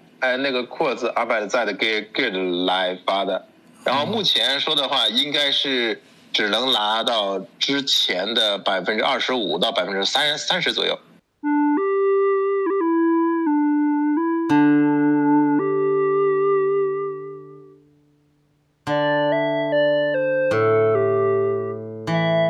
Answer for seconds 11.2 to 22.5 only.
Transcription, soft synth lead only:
11.43 11.79 D4 medium
11.77 12.68 G4 medium
12.66 12.71 E4 medium
12.66 12.82 G4 medium
12.80 13.48 E4 medium
13.46 14.18 D4 medium
14.17 14.50 E4 medium
14.51 15.60 D4 medium
15.59 17.73 G4 loud
18.88 19.33 D5 medium
19.32 19.72 E5 loud
19.72 20.16 D5 medium
20.14 20.55 C5 medium
20.53 20.96 A4 medium
20.95 21.71 G4 medium
22.11 22.47 E5 loud

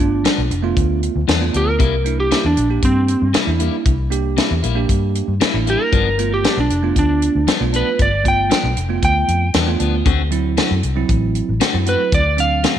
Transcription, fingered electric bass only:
0.00 0.25 G1 medium
0.38 0.48 B1 medium
0.50 0.71 F1 loud
0.77 1.08 D2 medium
1.16 1.26 D2 medium
1.28 1.51 E2 medium
1.54 1.77 D2 medium
1.80 2.31 C2 medium
2.45 2.55 E2 medium
2.57 2.78 A#1 medium
2.83 3.14 G2 medium
3.22 3.32 G2 medium
3.35 muted fingered electric bass stroke soft
3.47 3.68 E2 medium
3.86 4.38 C2 medium
4.51 4.61 E2 medium
4.64 4.84 A#1 medium
4.89 5.20 G2 medium
5.28 5.38 G2 medium
5.41 muted fingered electric bass stroke soft
5.54 5.75 A1 medium
5.93 6.44 G1 medium
6.57 6.68 B1 medium
6.70 6.91 F1 medium
6.96 7.27 D2 medium
7.35 7.45 D2 medium
7.61 7.81 B1 medium
8.00 8.51 G1 medium
8.64 8.74 B1 medium
8.77 8.97 F1 medium
9.03 9.23 D2 medium
9.28 9.51 F2 medium
9.54 9.77 E2 medium
9.80 10.03 D2 medium
10.06 10.57 D2 medium
10.71 10.81 F#2 medium
10.84 11.04 C2 medium
11.09 11.40 A1 medium
11.49 11.59 A1 medium
11.74 11.94 F#2 medium
12.12 12.64 D2 medium

